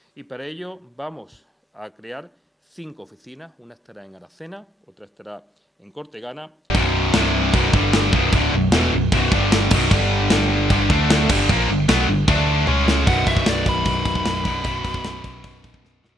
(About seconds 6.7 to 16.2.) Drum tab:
CC |x---x---x---x---|x---x---x---x-x-|x---x---x---x-x-|x---x---x-------|
HH |----------------|----------------|----------------|----------------|
SD |----o-------o---|----o-------o---|----o-------o---|----o---------o-|
T1 |----------------|----------------|----------------|------------o---|
BD |o-------o-o---o-|o-------o-o---o-|o-------o-o---o-|o-------o-------|

CC |----------------|----------------|
HH |o-o-o-o-o-o-o-o-|o-o-o-o-o-o-----|
SD |----o-------o---|----o-------o-o-|
T1 |----------------|----------------|
BD |o-oo--o-o-oo--o-|o-oo--o-o-oo----|